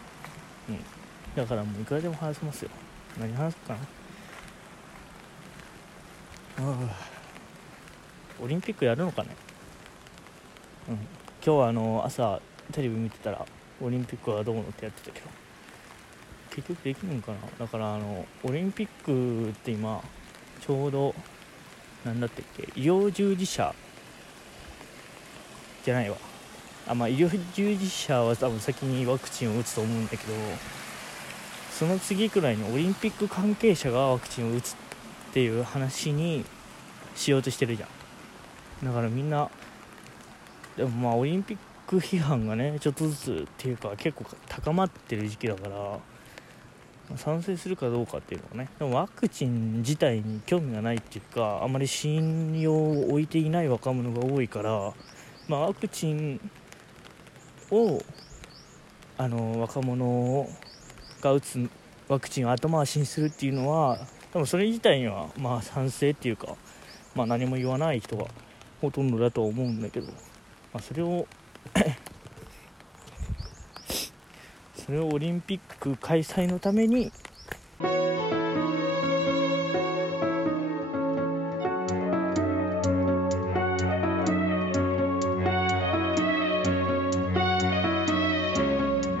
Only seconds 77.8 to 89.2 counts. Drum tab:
HH |--------|--------|-x-x-x-x|-x-x-x-x|

HH |-x-x-x-x|-x-x-x-x|